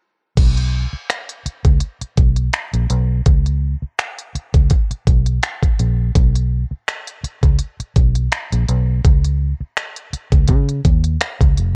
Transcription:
0.37 0.84 B1 loud
0.37 kick loud
0.37 closed hi-hat medium
0.37 crash medium
0.57 closed hi-hat soft
0.93 muted fingered electric bass stroke soft
1.10 finger snap loud
1.10 closed hi-hat medium
1.29 closed hi-hat soft
1.46 muted fingered electric bass stroke soft
1.46 closed hi-hat medium
1.65 1.79 C#2 medium
1.65 kick medium
1.65 closed hi-hat soft
1.80 closed hi-hat medium
2.01 muted fingered electric bass stroke soft
2.01 closed hi-hat soft
2.17 2.48 B1 medium
2.17 kick medium
2.17 closed hi-hat medium
2.36 closed hi-hat soft
2.53 finger snap loud
2.53 closed hi-hat medium
2.74 2.88 A#1 medium
2.74 closed hi-hat soft
2.90 3.21 B1 medium
2.90 closed hi-hat medium
3.26 3.74 C#2 medium
3.26 kick loud
3.26 closed hi-hat medium
3.46 closed hi-hat soft
3.82 muted fingered electric bass stroke soft
3.99 finger snap loud
3.99 closed hi-hat medium
4.19 closed hi-hat soft
4.35 muted fingered electric bass stroke soft
4.35 closed hi-hat medium
4.54 4.68 C#2 medium
4.54 kick medium
4.54 closed hi-hat soft
4.70 kick medium
4.70 closed hi-hat medium
4.91 muted fingered electric bass stroke soft
4.91 closed hi-hat soft
5.07 5.38 B1 medium
5.07 kick medium
5.07 closed hi-hat medium
5.26 closed hi-hat soft
5.43 finger snap loud
5.43 closed hi-hat medium
5.62 kick medium
5.62 closed hi-hat soft
5.79 6.10 A#1 medium
5.79 closed hi-hat medium
6.15 6.63 B1 loud
6.15 kick loud
6.15 closed hi-hat medium
6.35 closed hi-hat soft
6.71 muted fingered electric bass stroke soft
6.88 finger snap loud
6.88 closed hi-hat medium
7.07 closed hi-hat soft
7.24 muted fingered electric bass stroke soft
7.24 closed hi-hat medium
7.43 7.57 C#2 medium
7.43 kick medium
7.43 closed hi-hat soft
7.59 closed hi-hat medium
7.80 muted fingered electric bass stroke soft
7.80 closed hi-hat soft
7.96 8.27 B1 medium
7.96 kick medium
7.96 closed hi-hat medium
8.15 closed hi-hat soft
8.32 finger snap loud
8.32 closed hi-hat medium
8.52 8.66 A#1 medium
8.52 closed hi-hat soft
8.68 8.99 B1 medium
8.68 closed hi-hat medium
9.04 9.52 C#2 loud
9.04 kick loud
9.04 closed hi-hat medium
9.24 closed hi-hat soft
9.61 muted fingered electric bass stroke soft
9.77 finger snap loud
9.77 closed hi-hat medium
9.97 closed hi-hat soft
10.13 muted fingered electric bass stroke soft
10.13 closed hi-hat medium
10.32 10.51 C#2 medium
10.32 kick medium
10.32 closed hi-hat soft
10.48 10.80 C#3 loud
10.48 kick medium
10.48 closed hi-hat medium
10.69 closed hi-hat soft
10.85 11.16 D#2 medium
10.85 kick medium
10.85 closed hi-hat medium
11.04 closed hi-hat soft
11.21 finger snap loud
11.21 closed hi-hat medium
11.41 11.55 C#2 medium
11.41 kick medium
11.41 closed hi-hat soft
11.57 11.74 F1 medium
11.57 closed hi-hat soft

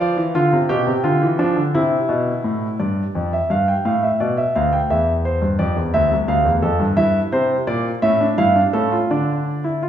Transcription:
0.00 0.15 F3 medium
0.00 0.21 D5 medium
0.00 0.66 F5 medium
0.17 0.34 E3 medium
0.35 0.51 D3 medium
0.35 0.56 F4 medium
0.53 0.69 C3 medium
0.69 0.86 B2 medium
0.69 0.91 G4 medium
0.69 2.76 G5 medium
0.87 1.04 C3 medium
1.04 1.21 D3 medium
1.04 1.25 F4 medium
1.22 1.39 E3 medium
1.39 1.56 F3 medium
1.39 1.61 D4 medium
1.56 1.73 D3 medium
1.74 1.96 C3 medium
1.74 2.77 E4 medium
2.09 2.31 B2 medium
2.44 2.66 A2 medium
2.80 3.01 G2 medium
2.80 3.31 D5 medium
3.15 3.37 F2 medium
3.33 3.50 E5 medium
3.50 3.72 G2 medium
3.50 3.67 F5 medium
3.68 3.85 G5 medium
3.85 4.07 A2 medium
3.85 4.02 F5 medium
4.03 4.20 E5 soft
4.20 4.42 B2 medium
4.20 4.37 D5 medium
4.37 4.54 E5 medium
4.55 4.77 D2 medium
4.55 4.72 F5 medium
4.73 4.89 G5 medium
4.90 5.40 E2 medium
4.90 5.12 E5 medium
5.25 5.46 C5 medium
5.42 5.58 G2 medium
5.59 5.76 F2 medium
5.59 5.80 D5 medium
5.76 5.93 E2 medium
5.94 6.10 D2 medium
5.94 6.15 E5 medium
6.11 6.28 C2 medium
6.28 6.45 D2 medium
6.28 6.50 F5 medium
6.45 6.62 E2 medium
6.62 6.79 F2 medium
6.62 6.84 A4 medium
6.80 6.95 G2 medium
6.97 7.18 G2 medium
6.97 7.99 E4 medium
6.97 7.18 E5 medium
7.32 7.54 C3 medium
7.32 7.54 C5 medium
7.67 7.89 A#2 medium
7.67 7.89 D5 medium
8.02 8.24 A2 medium
8.02 8.20 C#4 medium
8.02 8.25 E5 medium
8.21 8.38 D4 medium
8.38 8.60 G2 medium
8.38 8.56 E4 medium
8.38 8.60 F5 medium
8.56 8.73 D4 medium
8.73 8.96 A2 medium
8.73 8.91 C#4 medium
8.73 8.96 A4 medium
8.92 9.09 F4 medium
9.11 9.88 D3 medium
9.11 9.63 D4 medium
9.11 9.88 D5 medium
9.64 9.81 E4 medium
9.82 9.88 F4 medium

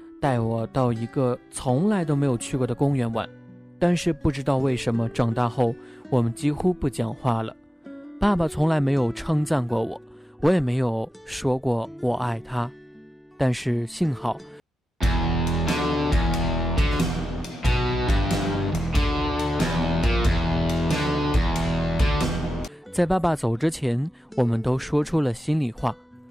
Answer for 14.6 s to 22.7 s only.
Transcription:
15.02 15.64 E1 medium
15.02 15.67 E2 loud
15.02 kick loud
15.02 ride medium
15.47 ride medium
15.67 16.09 D2 medium
15.67 16.10 D3 loud
15.67 snare loud
15.67 ride loud
16.11 16.73 E1 medium
16.11 16.75 E2 medium
16.11 kick loud
16.11 ride medium
16.33 ride medium
16.77 16.97 D2 medium
16.77 16.98 D3 medium
16.77 kick loud
16.77 ride medium
16.90 snare soft
16.99 17.40 E1 medium
16.99 17.34 E2 medium
16.99 snare loud
16.99 ride medium
17.44 ride medium
17.64 18.05 B1 medium
17.64 18.07 B2 loud
17.64 kick loud
17.64 ride medium
18.07 18.70 G1 medium
18.07 18.71 G2 medium
18.07 kick loud
18.07 ride medium
18.30 snare loud
18.30 ride medium
18.73 18.93 E1 medium
18.73 18.90 E2 medium
18.73 ride medium
18.95 19.56 D2 medium
18.95 19.59 D3 loud
18.95 kick medium
18.95 ride medium
19.39 ride medium
19.59 20.01 E1 medium
19.59 20.02 E2 loud
19.59 snare loud
19.59 ride medium
20.03 20.24 A#1 medium
20.03 20.24 A#2 medium
20.03 kick loud
20.03 ride medium
20.24 20.86 E1 medium
20.24 20.90 E2 loud
20.24 kick loud
20.24 ride medium
20.69 ride medium
20.90 21.31 D2 medium
20.90 21.33 D3 loud
20.90 snare loud
20.90 ride medium
21.34 21.96 E1 medium
21.34 21.99 E2 medium
21.34 kick loud
21.34 ride medium
21.55 ride loud
21.99 22.20 D2 medium
21.99 22.21 D3 loud
21.99 kick loud
21.99 ride medium
22.20 22.62 E1 medium
22.20 22.56 E2 medium
22.20 snare loud
22.20 ride medium
22.64 ride medium

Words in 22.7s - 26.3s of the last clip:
在爸爸走之前，我们都说出了心里话。